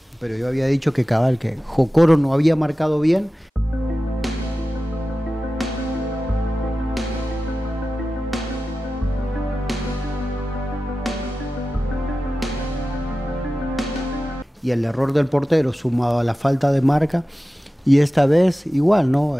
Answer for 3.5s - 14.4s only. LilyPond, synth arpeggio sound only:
\new Staff \with { instrumentName = "Synth arpeggio sound" } { \time 4/4 \key a \minor \tempo 4 = 88 a16 c'16 e'16 c'16 a16 c'16 e'16 c'16 a16 c'16 e'16 c'16 a16 c'16 e'16 c'16 | a16 c'16 e'16 c'16 a16 c'16 e'16 c'16 a16 c'16 e'16 c'16 a16 c'16 e'16 c'16 | g16 b16 d'16 b16 g16 b16 d'16 b16 g16 b16 d'16 b16 g16 b16 d'16 b16 | a16 c'16 d'16 c'16 a16 c'16 d'16 c'16 a16 c'16 d'16 c'16 a16 c'16 d'16 c'16 | }